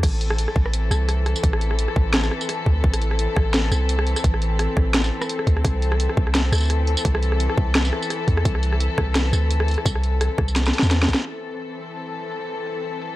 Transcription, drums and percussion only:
0.03 kick, cross-stick, closed hi-hat, crash
0.21 closed hi-hat
0.30 cross-stick
0.38 closed hi-hat
0.48 cross-stick
0.56 kick
0.66 cross-stick
0.73 closed hi-hat
0.91 cross-stick, tambourine
1.09 cross-stick, closed hi-hat
1.26 cross-stick, closed hi-hat
1.36 tambourine
1.44 kick, closed hi-hat
1.53 cross-stick
1.61 closed hi-hat
1.71 cross-stick
1.79 closed hi-hat
1.88 cross-stick
1.96 kick
2.14 cross-stick, snare, closed hi-hat
2.17 cross-stick
2.20 cross-stick
2.23 cross-stick, tambourine
2.26 cross-stick
2.29 cross-stick
2.31 cross-stick
2.41 tambourine
2.49 cross-stick, closed hi-hat
2.66 kick
2.84 kick
2.94 cross-stick, closed hi-hat
3.02 closed hi-hat
3.11 cross-stick
3.19 closed hi-hat
3.36 kick, cross-stick
3.54 cross-stick, snare, closed hi-hat
3.72 cross-stick, tambourine
3.89 closed hi-hat
3.99 cross-stick
4.07 closed hi-hat
4.16 cross-stick, tambourine
4.24 kick, closed hi-hat
4.34 cross-stick
4.42 closed hi-hat
4.59 cross-stick, closed hi-hat
4.77 kick, cross-stick
4.94 cross-stick, snare, closed hi-hat
5.04 tambourine
5.22 cross-stick, tambourine
5.29 closed hi-hat
5.39 cross-stick
5.47 kick, closed hi-hat
5.57 cross-stick
5.65 kick, cross-stick, closed hi-hat
5.82 closed hi-hat
5.92 cross-stick
6.00 closed hi-hat
6.09 cross-stick
6.17 kick
6.27 cross-stick
6.35 snare, closed hi-hat
6.52 cross-stick, tambourine
6.55 tambourine
6.58 tambourine
6.61 tambourine
6.63 tambourine
6.65 tambourine
6.68 cross-stick, closed hi-hat, tambourine
6.87 closed hi-hat
6.97 tambourine
7.05 kick, closed hi-hat
7.15 cross-stick
7.23 closed hi-hat
7.32 cross-stick
7.40 closed hi-hat
7.50 cross-stick
7.58 kick
7.75 cross-stick, snare, closed hi-hat
7.85 tambourine
7.93 cross-stick
8.02 tambourine
8.10 cross-stick, closed hi-hat
8.28 kick, closed hi-hat
8.37 cross-stick
8.45 kick, closed hi-hat
8.55 cross-stick
8.63 closed hi-hat
8.73 cross-stick
8.80 closed hi-hat
8.98 kick, cross-stick
9.15 cross-stick, snare, closed hi-hat
9.33 cross-stick, tambourine
9.51 closed hi-hat
9.60 cross-stick
9.68 closed hi-hat
9.71 closed hi-hat
9.74 cross-stick, closed hi-hat
9.86 kick, closed hi-hat, tambourine
9.95 cross-stick
10.03 closed hi-hat
10.21 cross-stick, closed hi-hat
10.38 kick, cross-stick
10.48 tambourine
10.56 snare, closed hi-hat
10.66 snare, tambourine
10.73 closed hi-hat
10.79 snare, tambourine
10.91 snare, closed hi-hat
11.03 snare
11.08 kick, closed hi-hat
11.14 snare
11.26 closed hi-hat
11.44 closed hi-hat
11.61 closed hi-hat
11.96 closed hi-hat
12.31 closed hi-hat
12.49 closed hi-hat
12.66 closed hi-hat
12.84 closed hi-hat
13.02 closed hi-hat

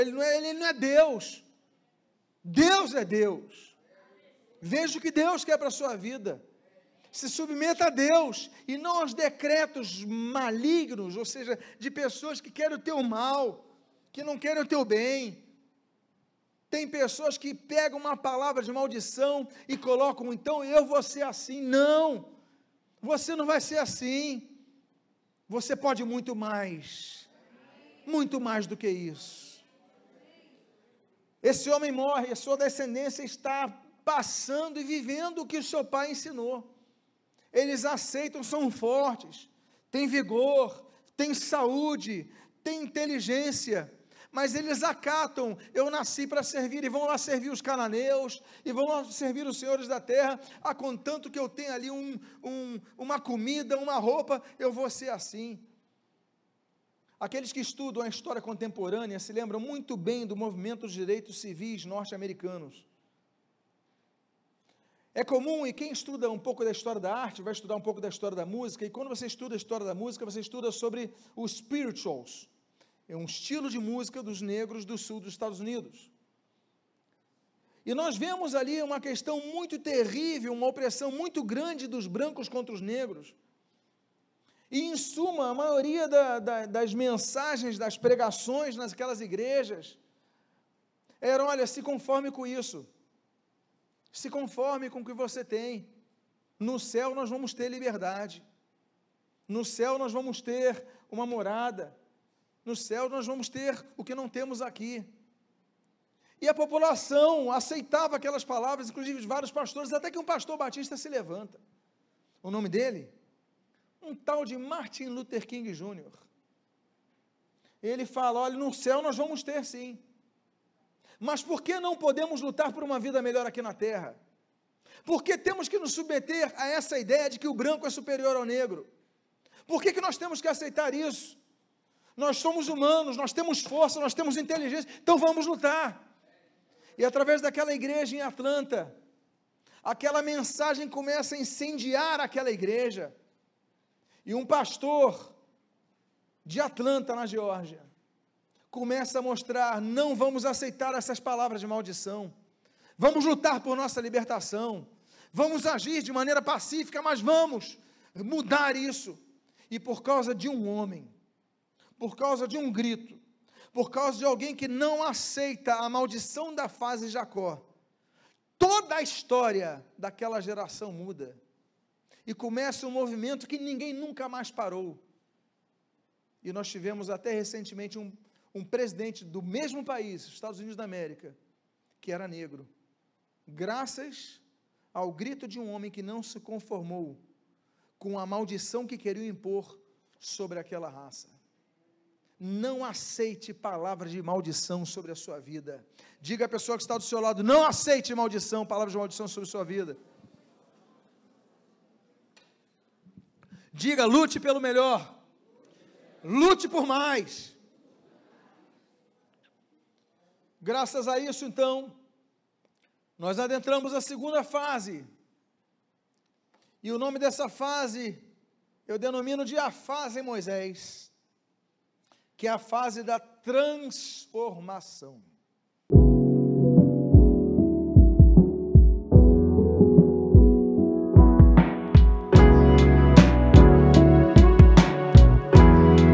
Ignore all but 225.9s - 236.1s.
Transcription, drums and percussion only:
225.95 kick, closed hi-hat
226.38 closed hi-hat
226.77 snare, clap, closed hi-hat
227.14 kick, closed hi-hat
227.54 closed hi-hat
227.96 kick, closed hi-hat
228.19 kick
228.37 snare, clap, closed hi-hat
228.75 kick, closed hi-hat
229.15 kick, closed hi-hat
229.58 closed hi-hat
229.97 snare, clap, closed hi-hat
230.34 kick, closed hi-hat
230.74 closed hi-hat
231.16 kick, snare, closed hi-hat
231.39 kick
231.57 snare, clap, closed hi-hat
231.95 kick, closed hi-hat
232.35 kick, closed hi-hat
232.78 closed hi-hat
233.17 snare, clap, closed hi-hat
233.54 kick, closed hi-hat
233.94 closed hi-hat
234.36 kick, closed hi-hat
234.59 kick
234.77 snare, clap, closed hi-hat
235.15 kick, closed hi-hat
235.55 kick, closed hi-hat
235.98 closed hi-hat

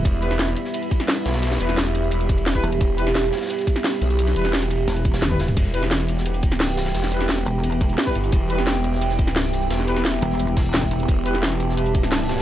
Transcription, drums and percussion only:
0.05 kick, closed hi-hat, ride
0.22 closed hi-hat, ride
0.31 snare
0.39 snare, closed hi-hat, ride
0.48 snare
0.57 closed hi-hat, ride
0.65 snare
0.74 closed hi-hat, ride
0.83 closed hi-hat
0.91 kick, closed hi-hat, ride
1.00 snare, closed hi-hat
1.08 snare, closed hi-hat, open hi-hat
1.26 snare, closed hi-hat, ride
1.34 snare, closed hi-hat, ride
1.43 snare, closed hi-hat, ride
1.51 snare, ride
1.59 closed hi-hat, ride
1.69 snare
1.77 snare, closed hi-hat, ride
1.86 snare, closed hi-hat
1.95 closed hi-hat, ride
2.04 ride
2.11 closed hi-hat, ride
2.21 closed hi-hat
2.29 kick, closed hi-hat, ride
2.38 closed hi-hat, ride
2.46 snare, closed hi-hat, ride
2.55 kick, ride
2.63 closed hi-hat, ride
2.72 closed hi-hat, ride
2.80 kick, closed hi-hat, ride
2.98 closed hi-hat, ride
3.07 snare
3.15 snare, closed hi-hat, ride
3.24 snare
3.32 snare, closed hi-hat, ride
3.37 snare, ride
3.41 snare, ride
3.46 snare, ride
3.50 closed hi-hat, ride
3.59 snare, closed hi-hat
3.67 kick, closed hi-hat, ride
3.76 snare, closed hi-hat
3.84 snare, closed hi-hat, open hi-hat
4.01 closed hi-hat, ride
4.10 closed hi-hat
4.19 closed hi-hat, ride
4.27 snare, ride
4.36 closed hi-hat
4.45 snare, ride
4.53 snare, closed hi-hat, ride
4.62 snare, closed hi-hat
4.70 closed hi-hat, ride
4.79 ride
4.88 snare, closed hi-hat, ride
4.96 closed hi-hat
5.05 kick, closed hi-hat, ride
5.14 snare, closed hi-hat, ride
5.22 snare, closed hi-hat, high tom
5.31 kick, high tom, ride
5.40 snare, closed hi-hat, ride
5.48 closed hi-hat, mid tom
5.57 kick, closed hi-hat, crash, ride
5.74 closed hi-hat, ride
5.83 snare
5.91 snare, closed hi-hat, ride
6.00 snare
6.09 closed hi-hat, ride
6.17 snare
6.25 closed hi-hat, ride
6.34 closed hi-hat
6.43 kick, closed hi-hat, ride
6.52 snare, closed hi-hat
6.60 snare, closed hi-hat, open hi-hat
6.77 snare, closed hi-hat, ride
6.86 snare, closed hi-hat, ride
6.94 snare, closed hi-hat, ride
7.03 snare, ride
7.12 closed hi-hat, ride
7.21 snare
7.29 snare, closed hi-hat, ride
7.38 snare, closed hi-hat
7.46 closed hi-hat, ride
7.55 ride
7.64 closed hi-hat, ride
7.72 closed hi-hat
7.81 kick, closed hi-hat, ride
7.89 closed hi-hat, ride
7.98 snare, closed hi-hat, ride
8.07 kick, ride
8.15 closed hi-hat, ride
8.24 closed hi-hat, ride
8.32 kick, closed hi-hat, ride
8.50 closed hi-hat, ride
8.58 snare
8.67 snare, closed hi-hat, ride
8.76 snare
8.84 closed hi-hat, ride
8.93 snare
9.02 closed hi-hat, ride
9.09 snare, closed hi-hat
9.19 kick, closed hi-hat, ride
9.27 snare, closed hi-hat
9.36 snare, closed hi-hat, open hi-hat
9.53 closed hi-hat, ride
9.62 closed hi-hat
9.70 snare, closed hi-hat, ride
9.79 snare
9.88 closed hi-hat, ride
9.96 snare
10.05 snare, closed hi-hat, ride
10.14 snare, closed hi-hat
10.22 closed hi-hat, ride
10.30 snare
10.40 closed hi-hat, ride
10.48 closed hi-hat
10.56 kick, snare, closed hi-hat, open hi-hat
10.65 closed hi-hat
10.73 snare, closed hi-hat, ride
10.82 kick, ride
10.91 closed hi-hat, ride
11.00 closed hi-hat, ride
11.08 kick, closed hi-hat, ride
11.26 closed hi-hat, ride
11.34 snare
11.42 snare, closed hi-hat, ride
11.52 snare
11.60 closed hi-hat, ride
11.69 snare
11.77 closed hi-hat, ride
11.86 closed hi-hat
11.95 kick, closed hi-hat, ride
12.03 snare, closed hi-hat
12.12 snare, closed hi-hat, open hi-hat
12.29 snare, closed hi-hat, ride
12.37 snare, closed hi-hat, ride

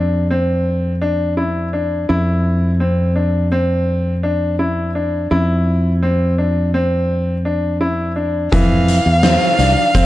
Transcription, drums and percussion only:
8.53 kick, closed hi-hat
8.88 closed hi-hat
9.23 snare, closed hi-hat
9.59 snare, closed hi-hat
9.95 kick, snare, closed hi-hat

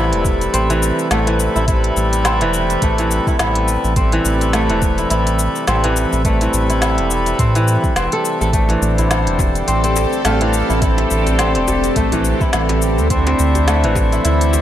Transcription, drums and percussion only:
0.13 closed hi-hat
0.25 kick, shaker
0.41 closed hi-hat, shaker
0.54 closed hi-hat, shaker
0.70 closed hi-hat, shaker
0.83 shaker
0.99 shaker
1.11 snare, closed hi-hat, shaker
1.27 closed hi-hat
1.40 shaker
1.56 shaker
1.68 kick, closed hi-hat, shaker
1.84 closed hi-hat
1.97 shaker
2.13 closed hi-hat, shaker
2.25 snare, closed hi-hat, shaker
2.41 closed hi-hat
2.54 shaker
2.70 closed hi-hat, shaker
2.82 kick, closed hi-hat, shaker
2.98 closed hi-hat, shaker
3.11 shaker
3.27 kick, shaker
3.39 snare, closed hi-hat, shaker
3.55 closed hi-hat
3.68 shaker
3.84 shaker
3.96 kick, closed hi-hat, shaker
4.12 closed hi-hat
4.25 shaker
4.41 closed hi-hat, shaker
4.53 snare, closed hi-hat, shaker
4.70 closed hi-hat
4.82 kick, shaker
4.98 closed hi-hat, shaker
5.10 closed hi-hat, shaker
5.27 closed hi-hat, shaker
5.39 shaker
5.56 shaker
5.67 snare, closed hi-hat, shaker
5.84 closed hi-hat
5.96 shaker
6.13 shaker
6.25 kick, closed hi-hat, shaker
6.41 closed hi-hat, shaker
6.54 shaker
6.70 closed hi-hat, shaker
6.82 snare, closed hi-hat, shaker
6.98 closed hi-hat
7.11 shaker
7.26 closed hi-hat, shaker
7.39 kick, closed hi-hat, shaker
7.55 closed hi-hat, shaker
7.68 shaker
7.84 kick, shaker
7.96 snare, closed hi-hat, shaker
8.12 closed hi-hat
8.25 shaker
8.41 shaker
8.53 kick, closed hi-hat, shaker
8.69 closed hi-hat, djembe slap
8.82 shaker
8.98 closed hi-hat, djembe tone, shaker
9.11 snare, closed hi-hat, shaker
9.27 closed hi-hat
9.39 kick, djembe slap, djembe tone, shaker
9.55 closed hi-hat, shaker
9.68 closed hi-hat, shaker
9.84 closed hi-hat, shaker
9.96 djembe slap, shaker
10.13 shaker
10.25 snare, closed hi-hat, shaker
10.41 closed hi-hat
10.54 shaker
10.70 shaker
10.82 kick, closed hi-hat, shaker
10.98 closed hi-hat, djembe slap
11.11 shaker
11.26 closed hi-hat, djembe tone, shaker
11.39 snare, closed hi-hat, shaker
11.55 closed hi-hat
11.68 djembe slap, djembe tone, shaker
11.84 closed hi-hat, shaker
11.96 kick, closed hi-hat, shaker
12.12 closed hi-hat, djembe bass, shaker
12.25 shaker
12.41 kick, shaker
12.53 snare, closed hi-hat, shaker
12.69 closed hi-hat, djembe slap
12.82 shaker
12.98 shaker
13.10 kick, closed hi-hat, shaker
13.27 closed hi-hat, djembe slap
13.39 shaker
13.55 closed hi-hat, djembe tone, shaker
13.68 snare, closed hi-hat, shaker
13.84 closed hi-hat
13.95 kick, djembe slap, djembe tone, shaker
14.12 closed hi-hat, shaker
14.25 closed hi-hat, shaker
14.41 closed hi-hat, shaker
14.53 djembe slap, shaker

